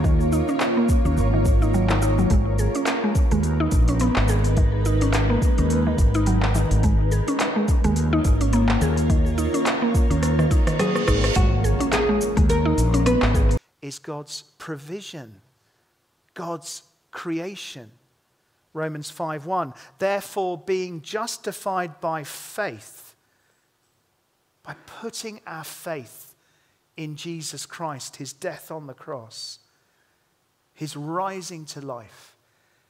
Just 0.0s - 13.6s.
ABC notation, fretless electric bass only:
X:1
M:4/4
L:1/16
Q:"Swing 16ths" 1/4=106
K:G#m
V:1 name="Fretless electric bass" clef=bass
D,,2 z4 z D,, G,,,6- G,,, z | G,,,2 z4 z D,,2 z A,,,2 z G,,,3- | G,,,4- G,,, z2 D,,2 z G,,,4 z G,,,- | G,,,2 z4 z D,,2 z G,,,3 z D,,2- |
D,,2 z4 z D,,2 z4 z G,,, z | G,,,2 z4 z D,,2 z A,,,2 z G,,,3 |]